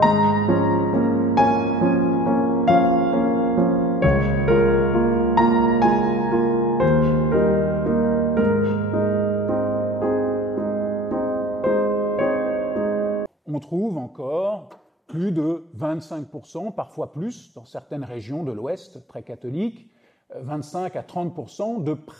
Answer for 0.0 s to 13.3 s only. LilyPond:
\new Staff \with { instrumentName = "Grand piano" } { \time 9/8 \key aes \major \tempo 4. = 42 << { bes''4. aes''4. f''4. | des''8 bes'4 bes''8 aes''4 c''8 bes'4 | bes'4. aes'4. c''8 des''4 | } \\ { aes,8 <f des'>8 <bes des'>8 <bes des'>8 <f des'>8 <bes des'>8 <f des'>8 <bes des'>8 <f des'>8 | des,8 <aes f'>8 <bes f'>8 <bes f'>8 <aes f'>8 <bes f'>8 ees,8 <g ees'>8 <bes ees'>8 | aes,8 <aes ees'>8 <c' ees'>8 <c' ees'>8 <aes ees'>8 <c' ees'>8 <aes ees'>8 <c' ees'>8 <aes ees'>8 | } >> }